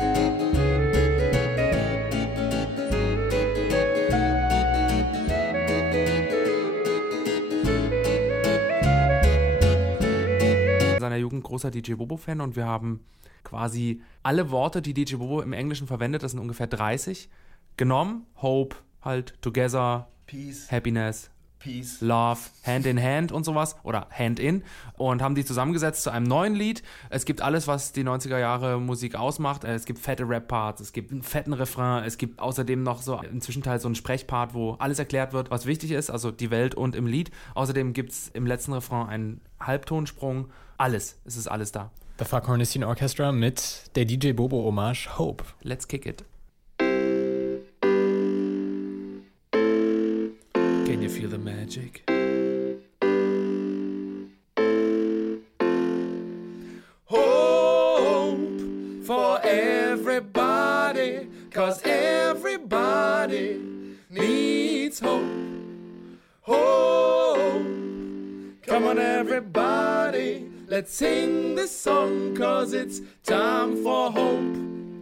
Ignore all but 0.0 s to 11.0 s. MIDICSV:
0, 0, Header, 1, 4, 480
1, 0, Start_track
1, 0, Key_signature, 4, "major"
1, 0, Tempo, 394477
1, 653, Time_signature, 3, 2, 24, 8
1, 9300, Key_signature, 3, "major"
1, 13363, End_track
2, 0, Start_track
2, 0, Title_t, "Clarinet"
2, 0, Program_c, 0, 71
2, 0, Note_on_c, 0, 78, 76
2, 428, Note_off_c, 0, 78, 0
2, 667, Note_on_c, 0, 68, 71
2, 960, Note_on_c, 0, 69, 81
2, 979, Note_off_c, 0, 68, 0
2, 1452, Note_on_c, 0, 71, 73
2, 1470, Note_off_c, 0, 69, 0
2, 1620, Note_off_c, 0, 71, 0
2, 1627, Note_on_c, 0, 73, 72
2, 1901, Note_off_c, 0, 73, 0
2, 1919, Note_on_c, 0, 75, 75
2, 2102, Note_on_c, 0, 73, 64
2, 2120, Note_off_c, 0, 75, 0
2, 2579, Note_off_c, 0, 73, 0
2, 3558, Note_on_c, 0, 68, 64
2, 3851, Note_on_c, 0, 69, 70
2, 3870, Note_off_c, 0, 68, 0
2, 4025, Note_off_c, 0, 69, 0
2, 4038, Note_on_c, 0, 71, 75
2, 4476, Note_off_c, 0, 71, 0
2, 4533, Note_on_c, 0, 73, 80
2, 4964, Note_off_c, 0, 73, 0
2, 5018, Note_on_c, 0, 78, 89
2, 6211, Note_off_c, 0, 78, 0
2, 6440, Note_on_c, 0, 76, 72
2, 6710, Note_off_c, 0, 76, 0
2, 6742, Note_on_c, 0, 73, 79
2, 7178, Note_off_c, 0, 73, 0
2, 7222, Note_on_c, 0, 71, 82
2, 7699, Note_on_c, 0, 69, 74
2, 7717, Note_off_c, 0, 71, 0
2, 7895, Note_on_c, 0, 68, 65
2, 7913, Note_off_c, 0, 69, 0
2, 8068, Note_off_c, 0, 68, 0
2, 8075, Note_on_c, 0, 67, 44
2, 8191, Note_on_c, 0, 68, 63
2, 8209, Note_off_c, 0, 67, 0
2, 8835, Note_off_c, 0, 68, 0
2, 9334, Note_on_c, 0, 69, 66
2, 9461, Note_off_c, 0, 69, 0
2, 9629, Note_on_c, 0, 71, 74
2, 10100, Note_on_c, 0, 73, 80
2, 10119, Note_off_c, 0, 71, 0
2, 10586, Note_on_c, 0, 76, 79
2, 10604, Note_off_c, 0, 73, 0
2, 10752, Note_off_c, 0, 76, 0
2, 10776, Note_on_c, 0, 77, 76
2, 11037, Note_off_c, 0, 77, 0
2, 11061, Note_on_c, 0, 73, 82
2, 11249, Note_on_c, 0, 71, 77
2, 11267, Note_off_c, 0, 73, 0
2, 12012, Note_off_c, 0, 71, 0
2, 12200, Note_on_c, 0, 69, 82
2, 12497, Note_on_c, 0, 71, 94
2, 12516, Note_off_c, 0, 69, 0
2, 12993, Note_on_c, 0, 73, 96
2, 13011, Note_off_c, 0, 71, 0
2, 13363, Note_off_c, 0, 73, 0
2, 13363, End_track
3, 0, Start_track
3, 0, Title_t, "Steel-string acoustic guitar"
3, 0, Program_c, 1, 25
3, 0, Note_on_c, 1, 68, 46
3, 7, Note_on_c, 1, 63, 42
3, 20, Note_on_c, 1, 60, 39
3, 166, Note_off_c, 1, 68, 0
3, 172, Note_off_c, 1, 60, 0
3, 172, Note_off_c, 1, 63, 0
3, 176, Note_on_c, 1, 51, 71
3, 186, Note_on_c, 1, 54, 76
3, 187, Note_on_c, 1, 60, 78
3, 193, Note_on_c, 1, 63, 79
3, 196, Note_on_c, 1, 68, 83
3, 311, Note_off_c, 1, 51, 0
3, 316, Note_off_c, 1, 54, 0
3, 317, Note_off_c, 1, 60, 0
3, 320, Note_off_c, 1, 63, 0
3, 321, Note_off_c, 1, 68, 0
3, 475, Note_on_c, 1, 68, 47
3, 487, Note_on_c, 1, 63, 46
3, 499, Note_on_c, 1, 60, 41
3, 647, Note_off_c, 1, 68, 0
3, 653, Note_off_c, 1, 63, 0
3, 657, Note_on_c, 1, 49, 56
3, 659, Note_off_c, 1, 60, 0
3, 660, Note_on_c, 1, 52, 57
3, 667, Note_on_c, 1, 59, 55
3, 668, Note_on_c, 1, 61, 54
3, 675, Note_on_c, 1, 68, 59
3, 914, Note_off_c, 1, 49, 0
3, 916, Note_off_c, 1, 52, 0
3, 919, Note_off_c, 1, 59, 0
3, 920, Note_off_c, 1, 61, 0
3, 923, Note_off_c, 1, 68, 0
3, 1134, Note_on_c, 1, 49, 62
3, 1134, Note_on_c, 1, 52, 67
3, 1144, Note_on_c, 1, 61, 74
3, 1145, Note_on_c, 1, 59, 69
3, 1150, Note_on_c, 1, 68, 82
3, 1271, Note_off_c, 1, 49, 0
3, 1271, Note_off_c, 1, 52, 0
3, 1276, Note_off_c, 1, 61, 0
3, 1277, Note_off_c, 1, 59, 0
3, 1279, Note_off_c, 1, 68, 0
3, 1437, Note_on_c, 1, 68, 47
3, 1457, Note_on_c, 1, 61, 45
3, 1463, Note_on_c, 1, 59, 36
3, 1606, Note_off_c, 1, 59, 0
3, 1609, Note_off_c, 1, 68, 0
3, 1612, Note_off_c, 1, 61, 0
3, 1616, Note_on_c, 1, 49, 66
3, 1618, Note_on_c, 1, 52, 77
3, 1620, Note_on_c, 1, 59, 73
3, 1626, Note_on_c, 1, 61, 72
3, 1631, Note_on_c, 1, 68, 80
3, 1752, Note_off_c, 1, 49, 0
3, 1754, Note_off_c, 1, 52, 0
3, 1755, Note_off_c, 1, 59, 0
3, 1758, Note_off_c, 1, 61, 0
3, 1760, Note_off_c, 1, 68, 0
3, 1911, Note_on_c, 1, 68, 46
3, 1925, Note_on_c, 1, 61, 43
3, 1934, Note_on_c, 1, 59, 40
3, 2086, Note_off_c, 1, 68, 0
3, 2093, Note_off_c, 1, 61, 0
3, 2094, Note_on_c, 1, 49, 51
3, 2097, Note_off_c, 1, 59, 0
3, 2098, Note_on_c, 1, 52, 55
3, 2106, Note_on_c, 1, 67, 60
3, 2107, Note_on_c, 1, 61, 53
3, 2108, Note_on_c, 1, 57, 56
3, 2354, Note_off_c, 1, 49, 0
3, 2356, Note_off_c, 1, 52, 0
3, 2360, Note_off_c, 1, 61, 0
3, 2360, Note_off_c, 1, 67, 0
3, 2361, Note_off_c, 1, 57, 0
3, 2569, Note_on_c, 1, 49, 67
3, 2574, Note_on_c, 1, 52, 64
3, 2575, Note_on_c, 1, 57, 63
3, 2578, Note_on_c, 1, 61, 68
3, 2581, Note_on_c, 1, 67, 68
3, 2710, Note_off_c, 1, 49, 0
3, 2712, Note_off_c, 1, 52, 0
3, 2713, Note_off_c, 1, 57, 0
3, 2714, Note_off_c, 1, 61, 0
3, 2715, Note_off_c, 1, 67, 0
3, 2870, Note_on_c, 1, 67, 46
3, 2883, Note_on_c, 1, 61, 36
3, 2895, Note_on_c, 1, 57, 36
3, 3044, Note_off_c, 1, 57, 0
3, 3045, Note_off_c, 1, 61, 0
3, 3046, Note_off_c, 1, 67, 0
3, 3051, Note_on_c, 1, 49, 69
3, 3055, Note_on_c, 1, 52, 67
3, 3059, Note_on_c, 1, 57, 70
3, 3060, Note_on_c, 1, 61, 85
3, 3064, Note_on_c, 1, 67, 80
3, 3191, Note_off_c, 1, 49, 0
3, 3193, Note_off_c, 1, 52, 0
3, 3195, Note_off_c, 1, 57, 0
3, 3195, Note_off_c, 1, 61, 0
3, 3197, Note_off_c, 1, 67, 0
3, 3362, Note_on_c, 1, 67, 40
3, 3375, Note_on_c, 1, 61, 37
3, 3389, Note_on_c, 1, 57, 33
3, 3532, Note_off_c, 1, 67, 0
3, 3539, Note_off_c, 1, 61, 0
3, 3541, Note_on_c, 1, 51, 45
3, 3546, Note_off_c, 1, 57, 0
3, 3547, Note_on_c, 1, 54, 60
3, 3551, Note_on_c, 1, 59, 52
3, 3551, Note_on_c, 1, 63, 61
3, 3555, Note_on_c, 1, 68, 58
3, 3798, Note_off_c, 1, 51, 0
3, 3801, Note_off_c, 1, 54, 0
3, 3803, Note_off_c, 1, 59, 0
3, 3803, Note_off_c, 1, 63, 0
3, 3805, Note_off_c, 1, 68, 0
3, 4017, Note_on_c, 1, 51, 65
3, 4020, Note_on_c, 1, 54, 68
3, 4026, Note_on_c, 1, 63, 67
3, 4030, Note_on_c, 1, 59, 75
3, 4033, Note_on_c, 1, 68, 71
3, 4154, Note_off_c, 1, 51, 0
3, 4156, Note_off_c, 1, 54, 0
3, 4159, Note_off_c, 1, 63, 0
3, 4161, Note_off_c, 1, 59, 0
3, 4162, Note_off_c, 1, 68, 0
3, 4319, Note_on_c, 1, 68, 45
3, 4326, Note_on_c, 1, 63, 42
3, 4340, Note_on_c, 1, 59, 33
3, 4490, Note_off_c, 1, 59, 0
3, 4492, Note_off_c, 1, 68, 0
3, 4495, Note_off_c, 1, 63, 0
3, 4502, Note_on_c, 1, 51, 79
3, 4504, Note_on_c, 1, 54, 78
3, 4505, Note_on_c, 1, 59, 68
3, 4515, Note_on_c, 1, 68, 86
3, 4517, Note_on_c, 1, 63, 71
3, 4637, Note_off_c, 1, 51, 0
3, 4638, Note_off_c, 1, 54, 0
3, 4638, Note_off_c, 1, 59, 0
3, 4644, Note_off_c, 1, 68, 0
3, 4645, Note_off_c, 1, 63, 0
3, 4805, Note_on_c, 1, 68, 44
3, 4822, Note_on_c, 1, 63, 40
3, 4831, Note_on_c, 1, 59, 35
3, 4975, Note_off_c, 1, 68, 0
3, 4983, Note_off_c, 1, 63, 0
3, 4988, Note_off_c, 1, 59, 0
3, 4991, Note_on_c, 1, 47, 57
3, 4993, Note_on_c, 1, 54, 57
3, 4998, Note_on_c, 1, 57, 57
3, 5004, Note_on_c, 1, 63, 61
3, 5008, Note_on_c, 1, 66, 57
3, 5244, Note_off_c, 1, 47, 0
3, 5245, Note_off_c, 1, 54, 0
3, 5247, Note_off_c, 1, 57, 0
3, 5250, Note_off_c, 1, 63, 0
3, 5252, Note_off_c, 1, 66, 0
3, 5475, Note_on_c, 1, 47, 71
3, 5478, Note_on_c, 1, 54, 73
3, 5484, Note_on_c, 1, 57, 68
3, 5487, Note_on_c, 1, 63, 78
3, 5493, Note_on_c, 1, 66, 73
3, 5604, Note_off_c, 1, 47, 0
3, 5606, Note_off_c, 1, 54, 0
3, 5609, Note_off_c, 1, 57, 0
3, 5610, Note_off_c, 1, 63, 0
3, 5613, Note_off_c, 1, 66, 0
3, 5765, Note_on_c, 1, 66, 41
3, 5782, Note_on_c, 1, 63, 44
3, 5791, Note_on_c, 1, 57, 36
3, 5935, Note_off_c, 1, 66, 0
3, 5938, Note_off_c, 1, 57, 0
3, 5940, Note_off_c, 1, 63, 0
3, 5940, Note_on_c, 1, 47, 71
3, 5947, Note_on_c, 1, 54, 75
3, 5951, Note_on_c, 1, 66, 90
3, 5953, Note_on_c, 1, 57, 75
3, 5955, Note_on_c, 1, 63, 74
3, 6077, Note_off_c, 1, 47, 0
3, 6080, Note_off_c, 1, 54, 0
3, 6082, Note_off_c, 1, 66, 0
3, 6083, Note_off_c, 1, 57, 0
3, 6084, Note_off_c, 1, 63, 0
3, 6247, Note_on_c, 1, 66, 50
3, 6259, Note_on_c, 1, 63, 43
3, 6271, Note_on_c, 1, 57, 39
3, 6416, Note_off_c, 1, 66, 0
3, 6422, Note_off_c, 1, 63, 0
3, 6427, Note_off_c, 1, 57, 0
3, 6428, Note_on_c, 1, 52, 50
3, 6432, Note_on_c, 1, 59, 60
3, 6434, Note_on_c, 1, 63, 58
3, 6439, Note_on_c, 1, 68, 65
3, 6683, Note_off_c, 1, 52, 0
3, 6685, Note_off_c, 1, 59, 0
3, 6686, Note_off_c, 1, 63, 0
3, 6688, Note_off_c, 1, 68, 0
3, 6904, Note_on_c, 1, 52, 65
3, 6910, Note_on_c, 1, 59, 73
3, 6913, Note_on_c, 1, 63, 73
3, 6915, Note_on_c, 1, 68, 77
3, 7039, Note_off_c, 1, 52, 0
3, 7042, Note_off_c, 1, 59, 0
3, 7044, Note_off_c, 1, 63, 0
3, 7044, Note_off_c, 1, 68, 0
3, 7197, Note_on_c, 1, 68, 49
3, 7211, Note_on_c, 1, 63, 41
3, 7223, Note_on_c, 1, 59, 42
3, 7363, Note_off_c, 1, 59, 0
3, 7371, Note_off_c, 1, 63, 0
3, 7372, Note_off_c, 1, 68, 0
3, 7377, Note_on_c, 1, 52, 72
3, 7377, Note_on_c, 1, 59, 75
3, 7385, Note_on_c, 1, 63, 74
3, 7391, Note_on_c, 1, 68, 78
3, 7516, Note_off_c, 1, 52, 0
3, 7516, Note_off_c, 1, 59, 0
3, 7520, Note_off_c, 1, 63, 0
3, 7523, Note_off_c, 1, 68, 0
3, 7664, Note_on_c, 1, 68, 49
3, 7680, Note_on_c, 1, 63, 42
3, 7688, Note_on_c, 1, 59, 36
3, 7838, Note_off_c, 1, 59, 0
3, 7845, Note_off_c, 1, 68, 0
3, 7845, Note_on_c, 1, 52, 47
3, 7848, Note_off_c, 1, 63, 0
3, 7853, Note_on_c, 1, 59, 58
3, 7862, Note_on_c, 1, 63, 51
3, 7864, Note_on_c, 1, 68, 55
3, 8112, Note_off_c, 1, 52, 0
3, 8115, Note_off_c, 1, 59, 0
3, 8120, Note_off_c, 1, 63, 0
3, 8121, Note_off_c, 1, 68, 0
3, 8332, Note_on_c, 1, 52, 65
3, 8343, Note_on_c, 1, 59, 65
3, 8348, Note_on_c, 1, 63, 72
3, 8348, Note_on_c, 1, 68, 75
3, 8473, Note_off_c, 1, 52, 0
3, 8479, Note_off_c, 1, 59, 0
3, 8481, Note_off_c, 1, 63, 0
3, 8481, Note_off_c, 1, 68, 0
3, 8649, Note_on_c, 1, 68, 43
3, 8666, Note_on_c, 1, 63, 39
3, 8673, Note_on_c, 1, 59, 38
3, 8814, Note_off_c, 1, 59, 0
3, 8818, Note_off_c, 1, 68, 0
3, 8825, Note_on_c, 1, 52, 64
3, 8826, Note_off_c, 1, 63, 0
3, 8828, Note_on_c, 1, 59, 68
3, 8839, Note_on_c, 1, 63, 86
3, 8840, Note_on_c, 1, 68, 76
3, 8960, Note_off_c, 1, 52, 0
3, 8961, Note_off_c, 1, 59, 0
3, 8967, Note_off_c, 1, 63, 0
3, 8967, Note_off_c, 1, 68, 0
3, 9131, Note_on_c, 1, 68, 49
3, 9138, Note_on_c, 1, 63, 44
3, 9152, Note_on_c, 1, 59, 37
3, 9298, Note_off_c, 1, 68, 0
3, 9300, Note_on_c, 1, 52, 60
3, 9302, Note_off_c, 1, 63, 0
3, 9303, Note_off_c, 1, 59, 0
3, 9308, Note_on_c, 1, 61, 58
3, 9309, Note_on_c, 1, 56, 54
3, 9313, Note_on_c, 1, 64, 68
3, 9319, Note_on_c, 1, 69, 67
3, 9558, Note_off_c, 1, 52, 0
3, 9562, Note_off_c, 1, 61, 0
3, 9563, Note_off_c, 1, 56, 0
3, 9565, Note_off_c, 1, 64, 0
3, 9568, Note_off_c, 1, 69, 0
3, 9783, Note_on_c, 1, 52, 74
3, 9789, Note_on_c, 1, 56, 66
3, 9795, Note_on_c, 1, 61, 76
3, 9799, Note_on_c, 1, 64, 75
3, 9802, Note_on_c, 1, 69, 81
3, 9918, Note_off_c, 1, 52, 0
3, 9921, Note_off_c, 1, 56, 0
3, 9924, Note_off_c, 1, 61, 0
3, 9926, Note_off_c, 1, 64, 0
3, 9927, Note_off_c, 1, 69, 0
3, 10266, Note_on_c, 1, 52, 83
3, 10266, Note_on_c, 1, 56, 87
3, 10270, Note_on_c, 1, 61, 82
3, 10277, Note_on_c, 1, 69, 86
3, 10280, Note_on_c, 1, 64, 83
3, 10399, Note_off_c, 1, 52, 0
3, 10399, Note_off_c, 1, 56, 0
3, 10401, Note_off_c, 1, 61, 0
3, 10405, Note_off_c, 1, 69, 0
3, 10406, Note_off_c, 1, 64, 0
3, 10742, Note_on_c, 1, 49, 61
3, 10743, Note_on_c, 1, 56, 62
3, 10745, Note_on_c, 1, 65, 64
3, 10750, Note_on_c, 1, 59, 63
3, 10751, Note_on_c, 1, 68, 69
3, 10998, Note_off_c, 1, 49, 0
3, 10999, Note_off_c, 1, 56, 0
3, 11000, Note_off_c, 1, 65, 0
3, 11002, Note_off_c, 1, 59, 0
3, 11003, Note_off_c, 1, 68, 0
3, 11229, Note_on_c, 1, 49, 76
3, 11233, Note_on_c, 1, 56, 84
3, 11234, Note_on_c, 1, 59, 79
3, 11240, Note_on_c, 1, 65, 77
3, 11243, Note_on_c, 1, 68, 86
3, 11360, Note_off_c, 1, 49, 0
3, 11362, Note_off_c, 1, 56, 0
3, 11363, Note_off_c, 1, 59, 0
3, 11366, Note_off_c, 1, 65, 0
3, 11367, Note_off_c, 1, 68, 0
3, 11698, Note_on_c, 1, 49, 91
3, 11701, Note_on_c, 1, 56, 78
3, 11705, Note_on_c, 1, 59, 92
3, 11705, Note_on_c, 1, 65, 92
3, 11712, Note_on_c, 1, 68, 95
3, 11834, Note_off_c, 1, 49, 0
3, 11836, Note_off_c, 1, 56, 0
3, 11838, Note_off_c, 1, 59, 0
3, 11838, Note_off_c, 1, 65, 0
3, 11841, Note_off_c, 1, 68, 0
3, 12179, Note_on_c, 1, 49, 59
3, 12188, Note_on_c, 1, 52, 63
3, 12190, Note_on_c, 1, 57, 66
3, 12191, Note_on_c, 1, 61, 65
3, 12196, Note_on_c, 1, 66, 70
3, 12435, Note_off_c, 1, 49, 0
3, 12440, Note_off_c, 1, 52, 0
3, 12441, Note_off_c, 1, 57, 0
3, 12441, Note_off_c, 1, 61, 0
3, 12444, Note_off_c, 1, 66, 0
3, 12648, Note_on_c, 1, 49, 77
3, 12654, Note_on_c, 1, 52, 86
3, 12656, Note_on_c, 1, 57, 81
3, 12661, Note_on_c, 1, 61, 83
3, 12664, Note_on_c, 1, 66, 92
3, 12789, Note_off_c, 1, 49, 0
3, 12791, Note_off_c, 1, 52, 0
3, 12792, Note_off_c, 1, 57, 0
3, 12795, Note_off_c, 1, 61, 0
3, 12796, Note_off_c, 1, 66, 0
3, 13140, Note_on_c, 1, 49, 91
3, 13140, Note_on_c, 1, 52, 86
3, 13144, Note_on_c, 1, 57, 85
3, 13149, Note_on_c, 1, 61, 87
3, 13152, Note_on_c, 1, 66, 94
3, 13274, Note_off_c, 1, 49, 0
3, 13274, Note_off_c, 1, 52, 0
3, 13276, Note_off_c, 1, 57, 0
3, 13279, Note_off_c, 1, 61, 0
3, 13280, Note_off_c, 1, 66, 0
3, 13363, End_track
4, 0, Start_track
4, 0, Title_t, "Upright bass"
4, 0, Program_c, 2, 32
4, 0, Note_on_c, 2, 32, 69
4, 357, Note_off_c, 2, 32, 0
4, 645, Note_on_c, 2, 37, 77
4, 1033, Note_off_c, 2, 37, 0
4, 1133, Note_on_c, 2, 37, 67
4, 1542, Note_off_c, 2, 37, 0
4, 1609, Note_on_c, 2, 35, 66
4, 2020, Note_off_c, 2, 35, 0
4, 2091, Note_on_c, 2, 33, 66
4, 3246, Note_off_c, 2, 33, 0
4, 3530, Note_on_c, 2, 32, 67
4, 4686, Note_off_c, 2, 32, 0
4, 4973, Note_on_c, 2, 35, 66
4, 6129, Note_off_c, 2, 35, 0
4, 6415, Note_on_c, 2, 40, 72
4, 7570, Note_off_c, 2, 40, 0
4, 9289, Note_on_c, 2, 33, 76
4, 10444, Note_off_c, 2, 33, 0
4, 10727, Note_on_c, 2, 37, 75
4, 11115, Note_off_c, 2, 37, 0
4, 11214, Note_on_c, 2, 38, 80
4, 11623, Note_off_c, 2, 38, 0
4, 11687, Note_on_c, 2, 41, 77
4, 12099, Note_off_c, 2, 41, 0
4, 12171, Note_on_c, 2, 42, 87
4, 13323, Note_off_c, 2, 42, 0
4, 13363, End_track
0, 0, End_of_file